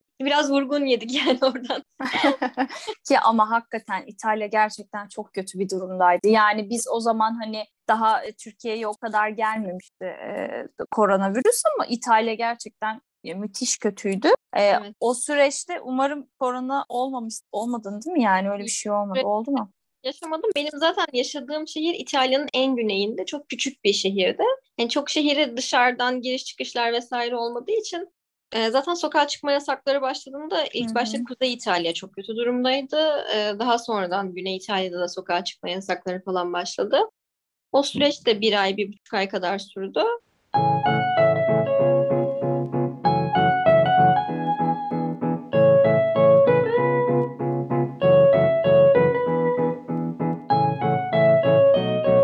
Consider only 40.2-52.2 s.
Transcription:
40.54 A2 C#3 E3 A3 C#4 G#4 G#5
40.86 A2 C#3 E3 A3 C#4 G#4 F#5
41.17 A2 C#3 E3 A3 C#4 G#4 E5
41.36 E5
41.47 A2 C#3 E3 A3 C#4 G#4
41.66 C#5
41.79 C#3 G#3 B3 F4 G#4
42.10 C#3 G#3 B3 F4 G#4
42.41 C#3 G#3 B3 F4 G#4
42.72 C#3 G#3 B3 F4 G#4
43.04 F#2 C#3 E3 A3 C#4 F#4 G#5
43.35 F#2 C#3 E3 A3 C#4 F#4 F#5
43.66 F#2 C#3 E3 A3 C#4 F#4 E5
43.86 F#5
43.97 F#2 C#3 E3 A3 C#4 F#4
44.16 G#5
44.28 E3 B3 D4 G#4
44.59 E3 B3 D4 G#4
44.91 E3 B3 D4 G#4
45.21 E3 B3 D4 G#4
45.53 A2 C#3 E3 A3 C#4 G#4 C#5
45.84 A2 C#3 E3 A3 C#4 G#4 E5
46.15 A2 C#3 E3 A3 C#4 G#4 C#5
46.46 A2 C#3 E3 A3 C#4 G#4 B4
46.66 B4
46.77 C#3 G#3 B3 F4 G#4
47.07 C#3 G#3 B3 F4 G#4
47.39 C#3 G#3 B3 F4 G#4
47.70 C#3 G#3 B3 F4 G#4
48.02 F#2 C#3 E3 A3 C#4 F#4 C#5
48.33 F#2 C#3 E3 A3 C#4 F#4 E5
48.64 F#2 C#3 E3 A3 C#4 F#4 C#5
48.94 F#2 C#3 E3 A3 C#4 F#4 B4
49.15 B4
49.26 E3 B3 D4 G#4
49.57 E3 B3 D4 G#4
49.88 E3 B3 D4 G#4
50.20 E3 B3 D4 G#4
50.50 A2 C#3 E3 A3 C#4 G#4 G#5
50.81 A2 C#3 E3 A3 C#4 G#4 F#5
51.12 A2 C#3 E3 A3 C#4 G#4 E5
51.43 A2 C#3 E3 A3 C#4 G#4 C#5
51.74 B2 F#3 A3 D#4 F#4 D#5
52.04 B2 F#3 A3 D#4 F#4 C#5

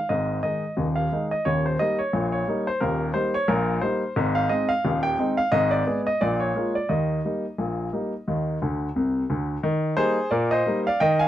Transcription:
0.09 G#1 G#2 D#5
0.43 D#3 G#3 D#4 D#5
0.77 D#1 D#2
0.96 F5
1.12 D#3 G#3 D#4
1.31 D#5
1.45 D#1 D#2 C#5
1.66 C5
1.79 G3 A#3 D#4 D#5
1.99 C#5
2.13 A#1 A#2
2.32 C#5
2.48 G3 A#3 D#4
2.67 C5
2.80 D#1 D#2 A#4
3.14 G3 A#3 D#4 C5
3.34 C#5
3.48 A#1 A#2 A#4
3.81 G3 A#3 D#4 C5
4.16 G#1 G#2
4.35 F5
4.49 G#3 C4 D#4 D#5
4.69 F5
4.85 D#1 D#2
5.03 G5
5.19 G#3 C4 D#4
5.37 F5
5.52 G#1 G#2 D#5
5.71 D5
5.87 G#3 B3 G#4
6.07 D#5
6.21 A#1 A#2 D5
6.40 C#5
6.55 G#3 A#3 F4
6.75 D5
6.89 D#2 D#3 D#5
7.25 G3 A#3 D#4
7.58 A#1 A#2
7.93 G3 A#3 D#4
8.28 D#2 D#3
8.62 D2 D3
8.96 C2 C3
9.30 D2 D3
9.63 D#3
9.97 G3 A#3 D#4 G#4 C5
10.31 A#2 A#4 D5
10.51 C5 D#5
10.67 G3 A#3 D#4
10.87 D5 F5
11.00 D#3 D#5 G5
11.19 F5 G#5

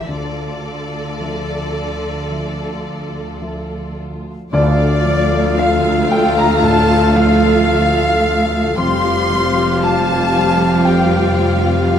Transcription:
Already playing: G3 D4 A#4
0.07 D2 D3 F4 A4 D5
1.20 F3 A4 E5
2.31 F3 A4 E5
3.42 F3 A4 E5
4.52 D2 D3 A3 F4 A4 D5 F5
4.78 A4
5.05 F3
5.32 A4
5.57 F4 F5
5.83 A4
6.09 F4 G5
6.35 A4 A#5
6.62 A2 A5
6.89 A4
7.15 F3 F5
7.42 A4
7.68 F4
7.95 A4
8.22 F4
8.50 A4
8.77 F1 F2 G3 C4 F4 G4 F5 C6
9.04 G4
9.30 F3
9.56 G4
9.82 F4 A5
10.10 G4
10.34 F4
10.60 G4
10.85 C3 G5
11.11 G4
11.37 F3
11.62 G4
11.88 F4 F5

